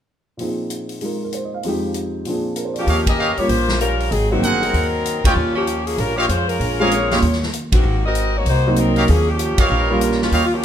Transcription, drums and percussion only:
0.39 open hi-hat soft
0.70 closed hi-hat soft
0.89 open hi-hat soft
1.01 open hi-hat soft
1.33 closed hi-hat soft
1.63 open hi-hat soft
1.94 closed hi-hat soft
2.25 open hi-hat soft
2.56 closed hi-hat soft
2.76 open hi-hat soft
2.87 open hi-hat soft
3.07 kick medium
3.07 ride medium
3.37 open hi-hat soft
3.49 open hi-hat soft
3.69 snare medium
3.81 closed hi-hat soft
4.00 open hi-hat soft
4.12 open hi-hat soft
4.43 closed hi-hat soft
4.63 open hi-hat soft
4.74 open hi-hat soft
5.06 closed hi-hat soft
5.24 kick medium
5.24 ride medium
5.67 closed hi-hat soft
5.87 open hi-hat soft
5.98 open hi-hat soft
6.29 closed hi-hat soft
6.49 open hi-hat soft
6.61 open hi-hat soft
6.91 closed hi-hat soft
7.11 snare soft
7.11 open hi-hat soft
7.22 open hi-hat soft
7.33 snare soft
7.43 snare soft
7.53 closed hi-hat soft
7.72 kick medium
7.72 ride medium
8.15 closed hi-hat soft
8.46 open hi-hat soft
8.76 closed hi-hat soft
8.96 open hi-hat soft
9.08 open hi-hat soft
9.39 closed hi-hat soft
9.58 kick medium
9.58 ride medium
10.01 closed hi-hat soft
10.11 snare soft
10.22 snare soft
10.32 open hi-hat soft

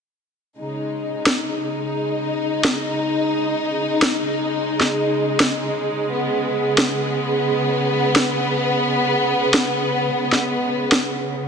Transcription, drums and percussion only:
1.26 snare loud
2.64 snare loud
4.02 snare loud
4.81 snare soft
5.40 snare loud
6.78 snare loud
8.16 snare loud
9.54 snare loud
10.32 snare soft
10.92 snare loud

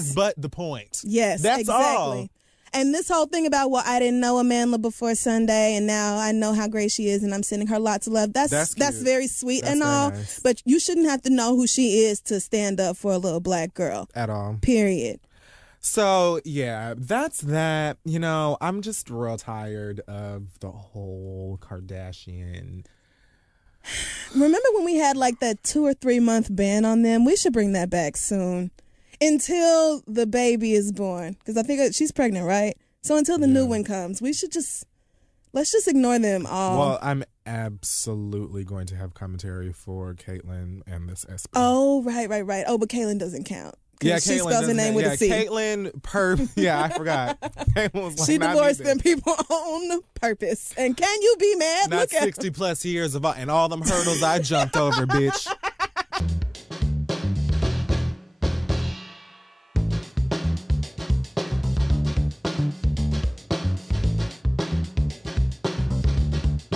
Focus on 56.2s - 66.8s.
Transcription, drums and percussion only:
56.28 closed hi-hat medium
56.42 kick medium
56.55 closed hi-hat loud
56.70 snare soft
56.82 kick medium
56.82 closed hi-hat medium
57.09 snare medium
57.09 closed hi-hat medium
57.35 open hi-hat medium
57.49 kick medium
57.49 snare soft
57.62 kick loud
57.62 snare loud
57.62 crash medium
57.89 kick loud
57.89 snare medium
58.42 kick loud
58.42 snare loud
58.69 kick loud
58.69 snare loud
58.69 crash medium
59.76 kick loud
59.76 closed hi-hat medium
59.90 snare soft
59.90 closed hi-hat soft
60.03 closed hi-hat medium
60.17 kick medium
60.17 closed hi-hat soft
60.32 snare loud
60.44 closed hi-hat soft
60.57 closed hi-hat medium
60.70 kick loud
60.70 closed hi-hat medium
60.83 closed hi-hat loud
60.98 snare soft
60.98 closed hi-hat soft
61.10 kick loud
61.10 closed hi-hat medium
61.24 closed hi-hat medium
61.37 snare loud
61.51 closed hi-hat soft
61.63 open hi-hat medium
61.77 kick medium
61.77 snare soft
61.77 closed hi-hat soft
61.90 kick loud
61.90 closed hi-hat medium
62.04 snare soft
62.04 closed hi-hat soft
62.16 kick loud
62.16 closed hi-hat medium
62.31 closed hi-hat soft
62.45 snare loud
62.58 closed hi-hat soft
62.71 open hi-hat soft
62.84 kick medium
62.84 closed hi-hat medium
62.96 closed hi-hat loud
63.11 snare soft
63.11 closed hi-hat soft
63.23 kick loud
63.23 closed hi-hat medium
63.37 closed hi-hat medium
63.51 snare loud
63.64 closed hi-hat soft
63.77 open hi-hat medium
63.91 kick medium
63.91 snare soft
63.91 closed hi-hat soft
64.04 kick loud
64.04 closed hi-hat medium
64.18 snare soft
64.18 closed hi-hat soft
64.31 closed hi-hat medium
64.45 kick medium
64.45 closed hi-hat soft
64.59 snare loud
64.71 closed hi-hat soft
64.84 closed hi-hat medium
64.97 kick medium
64.97 closed hi-hat medium
65.10 closed hi-hat loud
65.25 snare soft
65.25 closed hi-hat soft
65.37 kick loud
65.37 closed hi-hat medium
65.51 closed hi-hat medium
65.65 snare loud
65.78 closed hi-hat soft
65.90 open hi-hat medium
66.04 kick loud
66.04 snare soft
66.04 closed hi-hat soft
66.17 kick loud
66.17 closed hi-hat medium
66.31 snare soft
66.31 closed hi-hat soft
66.44 kick medium
66.44 closed hi-hat medium
66.59 closed hi-hat soft
66.72 snare loud

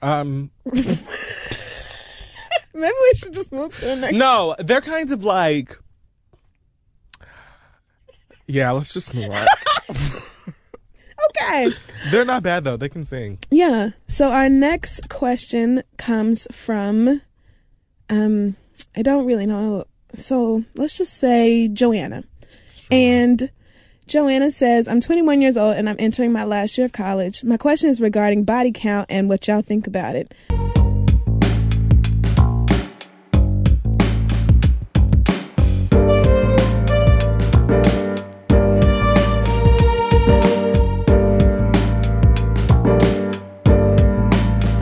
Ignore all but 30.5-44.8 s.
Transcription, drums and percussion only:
30.76 kick loud
30.76 closed hi-hat medium
31.08 kick medium
31.08 closed hi-hat medium
31.42 snare loud
31.42 closed hi-hat loud
31.71 closed hi-hat medium
31.91 kick medium
32.04 closed hi-hat medium
32.24 snare soft
32.37 kick medium
32.37 closed hi-hat medium
32.68 snare loud
32.68 closed hi-hat medium
33.01 closed hi-hat medium
33.34 kick loud
33.34 closed hi-hat medium
33.66 kick loud
33.66 closed hi-hat medium
34.00 snare loud
34.00 closed hi-hat loud
34.29 snare soft
34.29 closed hi-hat medium
34.49 kick medium
34.62 kick medium
34.62 closed hi-hat medium
34.95 kick loud
34.95 closed hi-hat medium
35.13 kick medium
35.26 snare loud
35.26 closed hi-hat medium
35.58 kick medium
35.58 open hi-hat soft
35.92 kick loud
35.92 closed hi-hat medium
36.24 kick loud
36.24 closed hi-hat medium
36.58 snare loud
36.58 closed hi-hat loud
36.87 closed hi-hat medium
37.07 kick medium
37.20 closed hi-hat loud
37.40 snare soft
37.53 kick loud
37.53 closed hi-hat medium
37.84 snare loud
37.84 closed hi-hat medium
38.17 closed hi-hat medium
38.50 kick loud
38.50 closed hi-hat medium
38.82 kick medium
38.82 closed hi-hat medium
39.16 snare loud
39.16 closed hi-hat loud
39.45 snare soft
39.45 closed hi-hat medium
39.65 kick medium
39.78 kick medium
39.78 closed hi-hat medium
40.11 kick loud
40.11 closed hi-hat medium
40.29 kick medium
40.42 snare loud
40.42 closed hi-hat medium
40.74 kick medium
40.74 closed hi-hat medium
41.08 kick loud
41.08 closed hi-hat medium
41.40 kick medium
41.40 closed hi-hat medium
41.74 snare loud
41.74 closed hi-hat loud
42.03 closed hi-hat medium
42.23 kick medium
42.36 closed hi-hat loud
42.56 snare soft
42.69 kick medium
42.69 closed hi-hat medium
43.00 snare loud
43.00 closed hi-hat medium
43.33 closed hi-hat medium
43.66 kick loud
43.66 closed hi-hat medium
43.98 kick medium
43.98 closed hi-hat medium
44.32 snare loud
44.32 closed hi-hat loud
44.62 snare soft
44.62 closed hi-hat medium

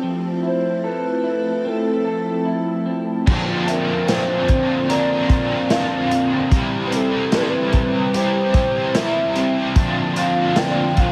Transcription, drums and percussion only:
3.27 kick loud
3.27 crash medium
3.68 closed hi-hat medium
4.08 snare loud
4.08 closed hi-hat medium
4.08 tambourine medium
4.48 kick medium
4.48 closed hi-hat soft
4.90 closed hi-hat medium
5.30 kick loud
5.30 closed hi-hat medium
5.70 snare loud
5.70 closed hi-hat medium
5.70 tambourine medium
6.11 closed hi-hat soft
6.52 kick loud
6.52 closed hi-hat medium
6.92 closed hi-hat medium
7.32 snare loud
7.32 closed hi-hat medium
7.32 tambourine medium
7.73 kick medium
7.73 closed hi-hat soft
8.14 closed hi-hat medium
8.54 kick loud
8.54 closed hi-hat medium
8.95 snare loud
8.95 closed hi-hat medium
8.95 tambourine medium
9.36 closed hi-hat soft
9.76 kick loud
9.76 closed hi-hat medium
10.16 closed hi-hat medium
10.56 snare loud
10.56 closed hi-hat medium
10.56 tambourine medium
10.97 kick medium
10.97 closed hi-hat soft

